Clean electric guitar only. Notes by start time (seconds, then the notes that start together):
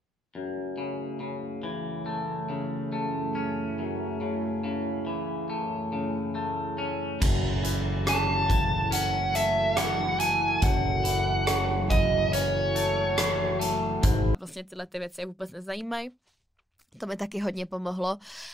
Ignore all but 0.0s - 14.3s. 0.35 F#2
0.78 C#3
1.20 C#3
1.63 E3
2.06 A3
2.49 C#3
2.92 A3
3.35 C#4
3.79 F#2
4.21 C#3
4.64 C#3
5.07 E3
5.50 A3
5.93 C#3
6.35 A3
6.78 C#4
7.20 F#2
7.63 E3
8.06 C#3
8.48 E3
8.91 C#4
9.34 A3
9.76 E3
10.20 A3
10.62 F#2
11.04 E3
11.46 C#3
11.90 E3
12.33 C#4
12.75 A3
13.18 E3
13.60 A3
14.03 G#2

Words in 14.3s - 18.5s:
vlastně tyhle ty věci je vůbec nezajímají. To mi taky hodně pomohlo.